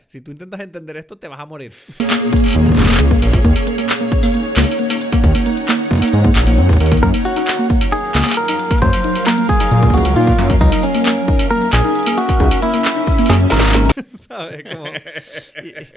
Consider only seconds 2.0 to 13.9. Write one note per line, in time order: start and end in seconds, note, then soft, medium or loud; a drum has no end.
2.00 3.41 A#3 medium
2.00 3.41 G#4 medium
2.00 6.99 C#5 medium
2.00 closed hi-hat soft
2.07 2.15 A#3 medium
2.07 clap loud
2.07 closed hi-hat soft
2.10 closed hi-hat medium
2.14 closed hi-hat soft
2.18 closed hi-hat soft
2.21 closed hi-hat soft
2.33 2.37 A#3 loud
2.33 kick loud
2.33 closed hi-hat medium
2.36 closed hi-hat medium
2.40 closed hi-hat medium
2.44 closed hi-hat medium
2.44 struck metal soft
2.46 closed hi-hat soft
2.46 struck metal soft
2.48 struck metal soft
2.51 closed hi-hat soft
2.51 struck metal soft
2.53 2.72 D#2 medium
2.53 2.65 A#3 medium
2.53 closed hi-hat medium
2.53 struck metal soft
2.66 2.71 A#3 medium
2.66 kick medium
2.66 closed hi-hat soft
2.69 kick medium
2.72 kick medium
2.72 closed hi-hat soft
2.75 2.99 F1 medium
2.75 kick medium
2.75 clap medium
2.75 closed hi-hat loud
2.77 kick medium
2.80 kick loud
2.80 clap medium
2.80 closed hi-hat soft
2.83 kick loud
2.83 clap medium
2.86 2.93 A#3 loud
2.86 kick loud
2.86 clap medium
2.89 clap medium
2.89 closed hi-hat medium
2.89 struck metal soft
2.91 clap medium
2.94 clap loud
2.97 3.16 C#2 loud
2.97 clap loud
2.97 closed hi-hat medium
3.11 3.21 A#3 medium
3.11 kick loud
3.11 closed hi-hat soft
3.15 closed hi-hat soft
3.18 3.39 A#1 medium
3.18 3.27 A#3 medium
3.18 closed hi-hat soft
3.22 closed hi-hat loud
3.22 struck metal soft
3.33 kick loud
3.33 struck metal soft
3.45 3.53 D#2 loud
3.45 3.49 A#3 loud
3.45 6.99 D#4 medium
3.45 6.99 F#5 medium
3.45 kick loud
3.45 closed hi-hat medium
3.56 struck metal medium
3.67 3.77 A#3 medium
3.67 closed hi-hat loud
3.78 3.83 A#3 medium
3.78 closed hi-hat medium
3.78 struck metal soft
3.89 clap loud
3.89 closed hi-hat medium
4.01 4.05 A#3 loud
4.01 closed hi-hat soft
4.12 kick loud
4.12 closed hi-hat medium
4.23 4.33 A#3 medium
4.23 closed hi-hat soft
4.23 struck metal medium
4.25 closed hi-hat soft
4.27 closed hi-hat soft
4.30 closed hi-hat soft
4.32 closed hi-hat soft
4.34 4.39 A#3 medium
4.34 closed hi-hat medium
4.37 closed hi-hat soft
4.40 closed hi-hat soft
4.43 closed hi-hat soft
4.45 closed hi-hat soft
4.48 closed hi-hat soft
4.51 closed hi-hat soft
4.54 clap loud
4.54 closed hi-hat soft
4.57 4.65 C#2 medium
4.57 4.61 A#3 loud
4.57 closed hi-hat medium
4.57 struck metal medium
4.64 closed hi-hat medium
4.64 struck metal soft
4.71 struck metal soft
4.79 4.89 A#3 medium
4.79 closed hi-hat medium
4.90 4.95 A#3 medium
4.90 struck metal medium
5.01 closed hi-hat loud
5.12 5.17 A#3 loud
5.12 kick loud
5.12 closed hi-hat medium
5.12 struck metal soft
5.24 5.32 D#2 loud
5.24 kick loud
5.24 closed hi-hat medium
5.35 5.45 A#3 medium
5.35 closed hi-hat soft
5.35 struck metal soft
5.46 5.51 A#3 medium
5.46 closed hi-hat medium
5.57 closed hi-hat medium
5.68 5.73 A#3 loud
5.68 clap loud
5.68 closed hi-hat medium
5.80 closed hi-hat soft
5.91 6.01 A#3 medium
5.91 kick loud
5.91 closed hi-hat soft
5.93 kick loud
5.95 kick medium
5.95 closed hi-hat soft
5.98 kick medium
6.00 6.07 A#3 medium
6.00 kick medium
6.00 closed hi-hat medium
6.00 struck metal soft
6.08 closed hi-hat medium
6.13 6.30 G#2 medium
6.13 closed hi-hat medium
6.24 6.29 A#3 loud
6.24 kick loud
6.24 closed hi-hat soft
6.36 6.60 A#1 medium
6.36 clap loud
6.36 closed hi-hat medium
6.47 6.57 A#3 loud
6.47 closed hi-hat medium
6.47 struck metal soft
6.58 6.71 F#2 loud
6.58 6.69 C4 loud
6.69 6.78 D#2 medium
6.69 kick loud
6.69 closed hi-hat soft
6.73 kick loud
6.77 6.97 D#2 medium
6.77 6.88 A#4 medium
6.77 kick medium
6.77 struck metal soft
6.86 struck metal soft
6.92 7.02 A#3 loud
6.92 kick loud
6.92 closed hi-hat medium
6.92 struck metal soft
6.97 struck metal soft
7.03 7.11 F#2 loud
7.03 10.57 F#3 medium
7.03 7.13 A#3 medium
7.03 7.09 A#4 loud
7.03 12.36 A#4 medium
7.03 10.57 F5 medium
7.03 kick loud
7.03 closed hi-hat medium
7.14 7.19 A#3 medium
7.14 closed hi-hat soft
7.14 struck metal soft
7.20 closed hi-hat soft
7.25 7.67 F#4 medium
7.25 closed hi-hat medium
7.31 closed hi-hat soft
7.36 7.44 D#4 medium
7.36 closed hi-hat soft
7.36 struck metal soft
7.39 closed hi-hat soft
7.42 closed hi-hat soft
7.45 clap loud
7.45 closed hi-hat soft
7.48 closed hi-hat medium
7.50 closed hi-hat soft
7.53 closed hi-hat soft
7.56 closed hi-hat soft
7.59 7.69 A#3 medium
7.59 closed hi-hat soft
7.70 7.75 A#3 medium
7.70 kick loud
7.70 open hi-hat medium
7.81 struck metal medium
7.92 8.00 D#4 medium
7.92 8.34 G#4 loud
7.92 closed hi-hat medium
7.98 closed hi-hat soft
8.15 8.23 C#2 medium
8.15 8.25 A#3 medium
8.15 clap loud
8.15 open hi-hat medium
8.15 struck metal soft
8.18 struck metal soft
8.20 clap medium
8.20 struck metal soft
8.23 closed hi-hat medium
8.23 struck metal soft
8.26 8.31 A#3 medium
8.26 struck metal soft
8.29 clap medium
8.29 struck metal soft
8.32 struck metal soft
8.34 8.79 A#4 loud
8.34 closed hi-hat soft
8.34 struck metal medium
8.48 8.56 D#4 medium
8.48 closed hi-hat soft
8.48 struck metal medium
8.59 closed hi-hat loud
8.71 8.81 A#3 medium
8.71 kick loud
8.71 closed hi-hat soft
8.71 struck metal soft
8.74 closed hi-hat soft
8.78 closed hi-hat soft
8.82 8.90 F#2 loud
8.82 8.87 A#3 medium
8.82 9.26 C5 loud
8.82 kick loud
8.82 closed hi-hat soft
8.93 closed hi-hat soft
8.93 struck metal medium
9.04 9.12 D#4 medium
9.04 closed hi-hat medium
9.15 closed hi-hat medium
9.15 struck metal soft
9.27 9.37 A#3 medium
9.27 9.49 A#4 loud
9.27 clap loud
9.27 closed hi-hat medium
9.38 9.42 A#3 medium
9.38 closed hi-hat soft
9.49 9.95 G#4 loud
9.49 kick loud
9.49 open hi-hat medium
9.60 9.68 D#4 medium
9.60 closed hi-hat soft
9.60 struck metal medium
9.71 9.88 A#2 medium
9.71 open hi-hat medium
9.83 9.93 A#3 medium
9.83 kick loud
9.83 closed hi-hat soft
9.90 10.16 C#2 medium
9.90 9.98 A#3 medium
9.90 10.15 F#4 loud
9.90 kick medium
9.90 closed hi-hat medium
9.98 kick medium
10.05 closed hi-hat medium
10.05 struck metal soft
10.16 10.33 A#2 loud
10.16 10.24 D#4 medium
10.16 10.47 F4 loud
10.16 closed hi-hat soft
10.27 kick loud
10.27 open hi-hat medium
10.39 10.55 F#2 medium
10.39 10.49 A#3 medium
10.39 closed hi-hat medium
10.39 struck metal soft
10.50 10.54 A#3 medium
10.50 kick loud
10.50 closed hi-hat soft
10.50 struck metal soft
10.61 10.69 C#2 loud
10.61 13.92 C#4 medium
10.61 10.84 D#4 loud
10.61 13.92 E5 medium
10.61 kick loud
10.61 closed hi-hat medium
10.72 10.80 D#4 medium
10.72 closed hi-hat soft
10.72 struck metal medium
10.83 11.47 C#4 medium
10.83 closed hi-hat medium
10.95 11.05 A#3 medium
10.95 closed hi-hat medium
10.95 struck metal soft
11.06 11.10 A#3 medium
11.06 clap loud
11.06 closed hi-hat medium
11.17 closed hi-hat soft
11.28 11.36 D#4 medium
11.28 kick loud
11.39 closed hi-hat medium
11.39 struck metal medium
11.51 11.61 A#3 medium
11.51 11.71 A#4 loud
11.51 closed hi-hat medium
11.62 11.66 A#3 medium
11.62 closed hi-hat soft
11.73 11.81 A#1 medium
11.73 12.19 G#4 loud
11.73 clap loud
11.73 struck metal medium
11.84 11.92 D#4 medium
11.84 closed hi-hat soft
11.88 closed hi-hat soft
11.92 closed hi-hat soft
11.95 closed hi-hat medium
11.99 closed hi-hat soft
12.03 closed hi-hat soft
12.06 12.17 A#3 medium
12.06 closed hi-hat soft
12.06 struck metal medium
12.14 12.59 F#4 loud
12.14 closed hi-hat soft
12.18 12.22 A#3 medium
12.18 closed hi-hat medium
12.21 closed hi-hat soft
12.25 kick loud
12.25 closed hi-hat soft
12.29 closed hi-hat soft
12.29 struck metal soft
12.40 12.48 C#2 loud
12.40 12.48 D#4 medium
12.40 13.92 C5 medium
12.40 kick loud
12.40 closed hi-hat medium
12.51 closed hi-hat soft
12.51 struck metal medium
12.62 12.72 A#3 medium
12.62 13.32 E4 medium
12.62 closed hi-hat medium
12.74 12.78 A#3 medium
12.74 closed hi-hat medium
12.74 struck metal soft
12.85 clap loud
12.85 closed hi-hat medium
12.96 13.04 D#4 medium
12.96 closed hi-hat soft
13.07 kick loud
13.07 open hi-hat medium
13.18 13.28 A#3 medium
13.18 struck metal soft
13.26 13.46 F#2 medium
13.26 13.34 A#3 medium
13.26 13.36 G#4 medium
13.26 snare medium
13.26 open hi-hat medium
13.26 struck metal soft
13.33 struck metal soft
13.41 closed hi-hat soft
13.50 13.92 G#1 medium
13.50 13.60 A#2 medium
13.50 13.92 A#4 medium
13.50 snare medium
13.50 clap soft
13.50 closed hi-hat medium
13.55 clap medium
13.58 snare medium
13.58 clap medium
13.60 clap medium
13.63 clap medium
13.63 closed hi-hat medium
13.66 clap medium
13.69 clap medium
13.72 13.79 A#3 loud
13.72 snare medium
13.72 clap loud
13.72 closed hi-hat medium
13.86 13.92 A#4 medium
13.86 open hi-hat medium